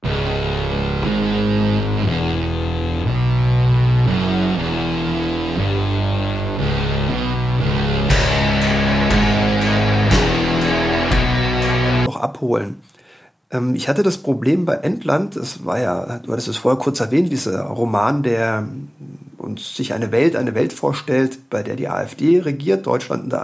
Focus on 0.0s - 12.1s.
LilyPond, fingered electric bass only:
\new Staff \with { instrumentName = "Fingered electric bass" } { \clef bass \time 4/4 \key cis \minor \tempo 4 = 60 cis,,4 gis,,4 e,,4 b,,4 | fis,,8 e,,4 g,,4 cis,,8 b,,8 cis,,8 | cis,,4 gis,,4 e,,4 b,,4 | }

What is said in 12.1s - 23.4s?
auch abholen. Ähm, ich hatte das Problem bei Endland, das war ja, du hattest es vorher kurz erwähnt, dieser Roman, der uns sich eine Welt, eine Welt vorstellt, bei der die AfD regiert, Deutschland in der